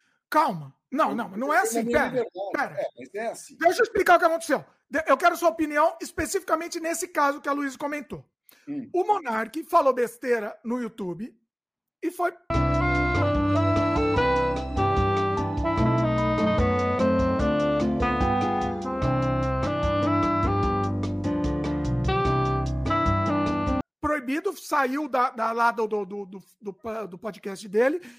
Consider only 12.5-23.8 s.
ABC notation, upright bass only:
X:1
M:4/4
L:1/8
Q:1/4=148
K:C
V:1 name="Upright bass" clef=bass
C,,3 G,, G,,2 G,,2 | C,,3 G,, G,,2 G,,2 | B,,,3 ^F,, F,,2 F,,2 | D,,3 D,, G,,,2 D,,2 |
C,,3 G,, G,,2 G,,2 | G,,,3 D,, D,,2 B,,,2 | C,,3 G,, G,,2 E,,2 |]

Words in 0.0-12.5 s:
Calma. Não, não, não é assim. Pera, pera. É, é assim. Deixa eu explicar o que aconteceu. Eu quero sua opinião especificamente nesse caso que a Luiz comentou. Hum. O Monark falou besteira no YouTube e foi